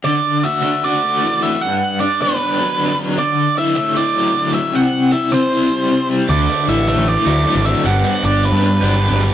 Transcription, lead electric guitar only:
X:1
M:4/4
L:1/8
Q:1/4=154
K:Dmix
V:1 name="Lead electric guitar"
d2 e e d3 e | f2 d B4 z | d2 e e d3 e | f2 e c4 z |
d2 e e d3 e | f2 d B4 z |]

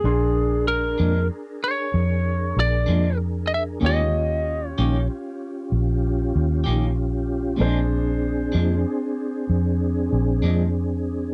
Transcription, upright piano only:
X:1
M:12/8
L:1/8
Q:3/8=63
K:Bbmix
V:1 name="Upright piano"
[DAc']12 | [FG_d]12 | [DAc]12 |]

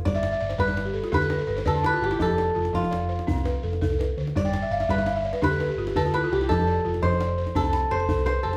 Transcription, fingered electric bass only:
X:1
M:12/8
L:1/8
Q:3/8=112
K:Flyd
V:1 name="Fingered electric bass" clef=bass
G,,,2 G,,, G,,,3 D,,2 G,,, D,,2 G,,, | F,,,2 F,,, F,,,3 C,,2 F,,, C,,2 D,, | G,,,2 G,,, G,,,3 D,,2 G,,, D,,2 C,, | F,,,2 F,,, F,,,3 C,,2 F,,, C,,2 F,,, |]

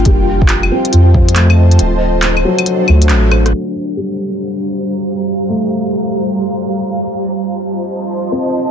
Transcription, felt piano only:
X:1
M:4/4
L:1/16
Q:"Swing 16ths" 1/4=138
K:Gm
V:1 name="Felt piano"
[G,B,D]6 C4 F, A,4- A,- | A,3 z3 ^F,4 A,6- | A,2 z2 G,12- | G,2 A,12- A,2- |
A, z8 z3 C4 |]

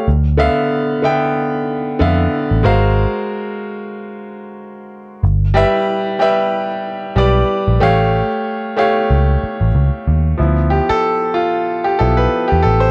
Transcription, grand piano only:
X:1
M:4/4
L:1/16
Q:"Swing 16ths" 1/4=93
K:Ddor
V:1 name="Grand piano"
z2 [D,B,ef]4 [D,B,eg]2 z4 [D,B,ef]4 | [^G,^F^A^B^e]2 z12 z2 | z2 [G,GBe]4 [G,GBe]2 z4 [G,GBd]2 z2 | [A,G^cf]2 z4 [A,Gcf]6 z4 |
z2 G A3 F3 G A B2 G A c |]
V:2 name="Grand piano"
z16 | z16 | z16 | z16 |
[F,B,E]2 z8 [F,B,E]2 z4 |]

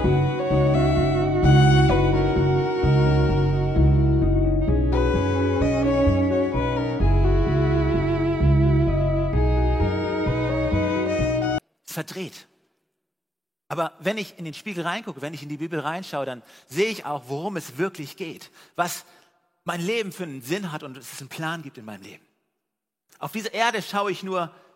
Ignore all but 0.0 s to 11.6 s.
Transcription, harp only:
X:1
M:5/4
L:1/8
Q:1/4=129
K:B
V:1 name="Harp"
F2 D C2 D E2 D C | F2 D C2 D E2 D C | G F G F2 D2 F D2 | G F G F2 E2 F d2 |
G F G F2 D2 F D2 |]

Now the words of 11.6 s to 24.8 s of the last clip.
Es verdreht. Aber wenn ich in den Spiegel reingucke, wenn ich in die Bibel reinschaue, dann sehe ich auch, worum es wirklich geht. Was mein Leben für einen Sinn hat und es einen Plan gibt in meinem Leben. Auf dieser Erde schaue ich nur